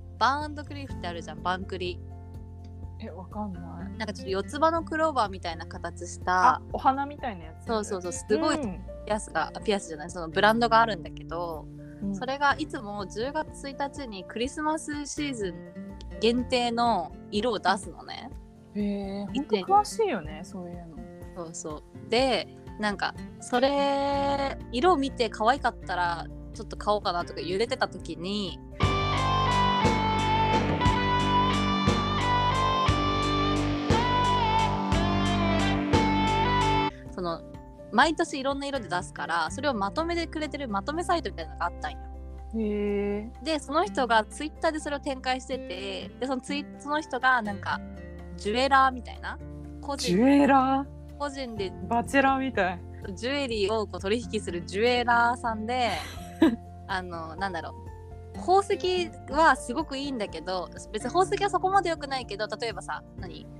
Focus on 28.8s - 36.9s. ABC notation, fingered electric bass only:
X:1
M:6/8
L:1/8
Q:3/8=59
K:Gmix
V:1 name="Fingered electric bass" clef=bass
G,,,3 G,,,3 | G,,,3 G,,,3 | G,,,3 G,,,3 | G,,,3 G,,,3 |]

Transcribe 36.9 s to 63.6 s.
その毎年いろんな色で出すからそれをまとめてくれてるまとめサイトみたいなのがあったんよ。でその人がツイッターでそれを展開しててでそのツイその人がなんかジュエラーみたいな個ジ人ュエラ個人でーバチェラーみたい。ジュエリーをこう取引するジュエラーさんであのなんだろう。宝石はすごくいいんだけど別に宝石はそこまで良くないけど例えばさ何？